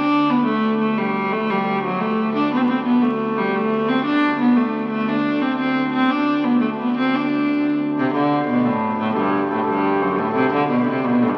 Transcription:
Already playing: D2 D4
0.30 B3
0.45 A3
0.81 A3
0.98 G3
1.32 A3
1.50 G3
1.84 F#3
2.00 A3
2.36 D4
2.53 B3 C4
2.61 B3
2.70 C4
2.85 B3
3.02 A3
3.38 G3
3.54 A3
3.88 C4
4.05 D2 D4
4.40 B3
4.56 A3
4.91 A3
5.09 D4
5.41 C4
5.58 C4
5.93 C4
6.10 D4
6.44 B3
6.61 A3
6.79 B3
6.98 C4
7.15 D4
7.98 C3 C5
8.14 D2 D3 D5
8.32 C5
8.48 B2 B4
8.65 A2 A4
8.99 A2 A4
9.16 G2 G4
9.33 G4
9.51 A2 A4
9.67 G2 G4
9.85 G4
10.02 F#2 F#4
10.19 A2 A4
10.35 C3 C5
10.53 D3 D5
10.69 B2 B4
10.87 C3 C5
11.05 B2 B4
11.21 A2 A4
11.28 G2
11.34 A4

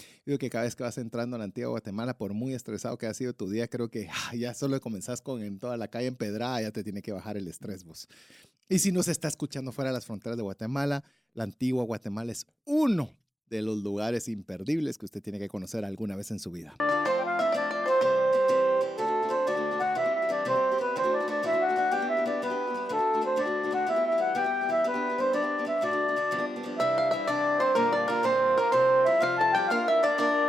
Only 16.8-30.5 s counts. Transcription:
Already playing: D4 A4 D5
16.89 D3 D4 F4 A4 D5
17.04 F3 A3 C4 F4 C5
17.18 G5
17.23 F4 F5
17.39 F3 A3 C4 E4 F4 E5
17.52 F3 A3 C4 D4 F4 D5
17.57 D5
17.71 D5
17.86 F3 A3 C4 F4 C5
18.01 C3 E3 G3 C4 G4 C5
18.33 E3 G3 C4 G4
18.48 C3 E3 G3 C4 G4
18.81 E3 G3 C4 G4
18.98 D2 A2 D3 A3 D4 F#4 A4
19.06 D3 A3 D4 F#4
19.22 D3 A3 D4 F#4
19.29 D3 A3 D4 F#4 C5
19.33 C4
19.47 D2 A2 D3 A3 D4 F#4 D5
19.55 D3 A3 D4 F#4
19.71 D3 A3 D4 F#4
19.80 D3 A3 D4 F#4 F#5
19.95 C3 E3 G3 C4 E4 G4 E5
20.04 G3 C4 G4
20.15 E4 E5
20.22 G3 C4 G4
20.29 E3 G3 C4 D4 G4 D5
20.45 C3 E3 G3 C4 G4 C5
20.55 G3 C4 G4
20.71 G3 C4 G4
20.78 E3 G3 B3 C4 G4 B4
20.94 D2 A2 E3 A3 C4 D4 F#4 C5
21.03 E3 A3 D4 F#4
21.13 D4 D5
21.20 E3 A3 D4 F#4
21.28 E3 A3 D4 F#4 D5
21.42 D2 A2 E3 A3 D4 E4 F#4 E5
21.52 E3 A3 D4 F#4
21.61 F#4 F#5
21.69 E3 A3 D4 F#4
21.76 E3 A3 D4 F#4 F#5
21.91 G3 B3 D4 G4 G5
22.00 B3 D4 G4
22.10 E4 E5
22.17 B3 D4 G4
22.26 G3 B3 D4 G4 D5
22.41 G3 B3 D4 G4 B4
22.50 B3 D4 G4
22.67 B3 D4 G4
22.74 G3 B3 D4 G4
22.89 D2 A2 D3 A3 D4 F#4 A4
22.99 D3 A3 D4 F#4
23.14 D3 A3 D4 F#4
23.21 D3 A3 C4 D4 F#4
23.26 C5
23.36 D2 A2 D3 A3 D4 F#4 D5
23.45 D3 A3 D4 F#4
23.63 D3 A3 D4 F#4
23.71 D3 A3 D4 F#4 F#5
23.86 E3 G3 B3 E4 G4 E5
23.96 G3 B3 G4
24.06 E4 E5
24.12 G3 B3 G4
24.18 E3 G3 B3 G4 F#5
24.35 E3 G3 B3 G4 G5
24.44 G3 B3 G4
24.61 G3 B3 G4
24.68 E3 G3 B3 E4 G4 E5
24.84 G3 B3 D4 G4 B4
24.94 B3 D4 G4
25.09 B3 D4 G4
25.18 G3 B3 C4 D4 G4 C5
25.33 G3 B3 D4 G4 D5
25.42 B3 D4 G4
25.58 B3 D4 G4
25.65 G3 B3 D4 G4 E5
25.81 D2 A2 D3 A3 D4 F#4 D5
25.91 D3 A3 D4 F#4
26.08 D3 A3 D4 F#4
26.16 D3 A3 D4 F#4
26.31 G2 D3 F3 G3 B3 D4
26.38 F3 G3 B3 D4
26.56 F3 G3 B3 D4
26.63 F3 G3 B3 D4
26.78 C3 E3 G3 C4 D4 E4 E5
26.98 F5
27.11 E3 G3 C4 D4 E4 E5
27.27 C3 E3 G3 C4 D4 D5
27.60 E3 G3 C4 D4 C5
27.75 A#2 D3 G3 A#3 F4 A#4
27.93 D4 D5
28.08 D3 G3 A#3 F4 A#4
28.23 A#2 D3 G3 A#3 C4 F4 C5
28.57 D3 G3 A#3 F4 A#4
28.72 C3 F3 G3 C4 F4 C5
29.05 F3 G3 C4 E4 F4 E5
29.20 C3 F3 G3 C4 F4 F5
29.38 A4 A5
29.53 F3 G3 C4 G4 G5
29.57 F4
29.68 A#3 D4 F4 F5
29.72 F4 A#4
29.88 E4 E5
30.02 A#3 D4 F4 A#4 D5
30.18 A#3 D4 F4 A#4 D5

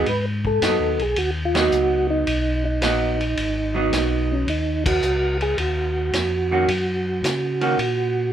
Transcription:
0.06 G#2 B4, ride
0.45 A4, kick
0.61 F#2 F#3 B3 D#4, snare, hi-hat pedal, ride
0.80 D#2
0.99 B1 G#4, ride
1.16 D#2 F#4, ride
1.45 F4
1.54 F#3 B3 D#4 F#4, snare, ride
1.72 C#2, hi-hat pedal
2.10 D#4
2.27 B1, ride
2.65 D#4
2.81 A#1 F#3 B3 D#4, snare, hi-hat pedal, ride
3.21 ride
3.37 G#1, ride
3.74 F#3 B3 D#4
3.92 B1, snare, hi-hat pedal, ride
4.32 C#4
4.47 D#2 D#4, ride
4.86 F#4, kick, crash
5.02 C#2, hi-hat pedal
5.41 G#4, ride
5.57 D#2 F#4, ride
6.13 F2, snare, hi-hat pedal, ride
6.51 D#3 A#3 C#4 F#4
6.68 F#2, ride
7.24 C#3, snare, hi-hat pedal, ride
7.61 D#3 A#3 C#4 F#4, ride
7.78 A#2, ride

